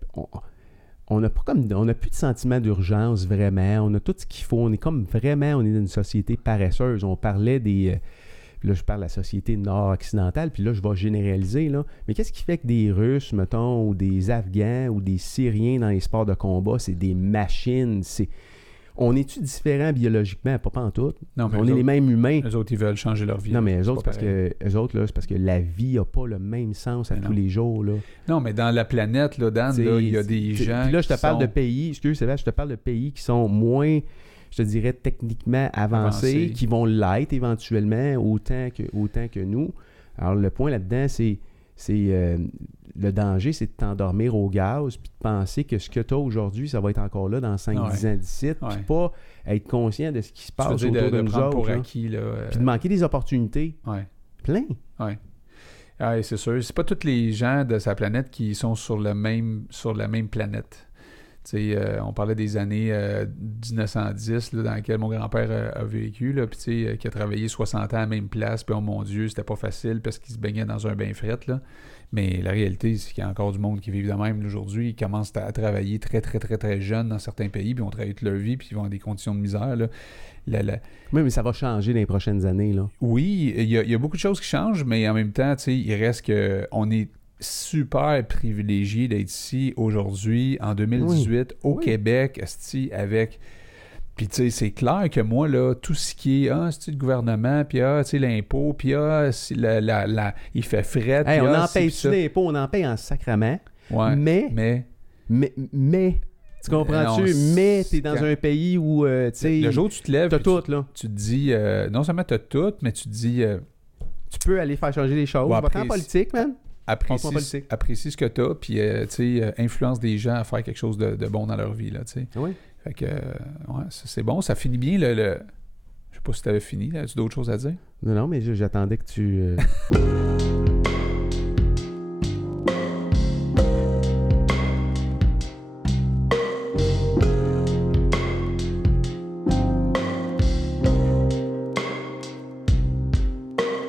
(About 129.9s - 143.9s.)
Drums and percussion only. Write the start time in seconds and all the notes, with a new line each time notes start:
129.93 kick, closed hi-hat
130.39 closed hi-hat
130.67 kick
130.84 cross-stick, closed hi-hat
131.32 closed hi-hat
131.58 kick
131.77 closed hi-hat
132.24 closed hi-hat
132.68 cross-stick, closed hi-hat
133.12 kick, open hi-hat
133.57 kick, closed hi-hat
134.03 closed hi-hat
134.31 kick
134.49 cross-stick, closed hi-hat
134.96 closed hi-hat
135.21 kick
135.41 closed hi-hat
135.88 closed hi-hat
136.31 cross-stick, closed hi-hat
136.78 open hi-hat
137.21 kick, closed hi-hat
137.67 closed hi-hat
137.94 kick
138.12 cross-stick, closed hi-hat
138.59 closed hi-hat
138.85 kick
139.04 closed hi-hat
139.51 closed hi-hat
139.95 cross-stick, closed hi-hat
140.39 kick, open hi-hat
140.84 kick, closed hi-hat
141.31 closed hi-hat
141.76 cross-stick, closed hi-hat
142.23 closed hi-hat
142.68 kick, closed hi-hat
143.14 kick, closed hi-hat
143.59 cross-stick, closed hi-hat